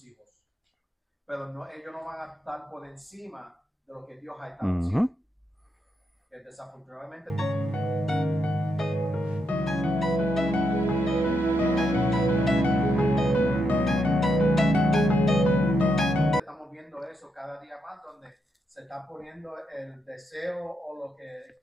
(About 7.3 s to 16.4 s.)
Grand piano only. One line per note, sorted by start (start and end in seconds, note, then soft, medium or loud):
7.39 7.61 C#5 medium
7.74 7.96 F#5 medium
8.08 8.31 A#4 soft
8.44 8.66 F#5 medium
8.79 9.02 G#4 medium
9.14 9.37 A#4 soft
9.49 9.72 D#5 medium
9.84 10.07 F#5 medium
10.19 10.42 B4 medium
10.54 10.77 F#5 medium
10.89 11.12 G#4 medium
11.24 11.47 B4 medium
11.59 11.82 D#5 medium
11.95 12.17 F#5 medium
12.29 12.52 B4 medium
12.64 12.87 F#5 medium
12.98 13.22 G#4 medium
13.35 13.58 B4 medium
13.70 13.93 D#5 medium
14.05 14.28 F#5 medium
14.40 14.63 B4 medium
14.75 14.98 F#5 loud
15.10 15.33 G#4 medium
15.46 15.68 B4 medium
15.81 16.03 D#5 loud
16.16 16.38 F#5 medium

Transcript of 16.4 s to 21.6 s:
estamos viendo eso cada día más, donde se está poniendo el deseo o lo que